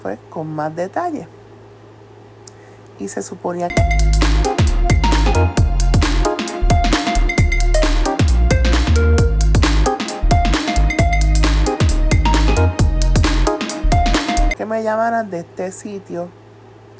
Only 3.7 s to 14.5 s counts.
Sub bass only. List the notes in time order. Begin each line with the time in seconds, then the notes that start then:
3.77 G#1
4.67 D#1
4.90 G#1
5.35 F2
5.57 F1
6.62 D#1
6.84 F1
7.15 D#1
7.38 D#1
8.28 A#1
8.51 A#1
8.87 D#2
9.18 G#1
10.22 D#1
10.45 G#1
10.76 G#1
10.99 G#1
11.89 D#1
12.11 G#1
12.57 F2
12.79 F1
13.83 D#1
14.06 F1
14.37 D#1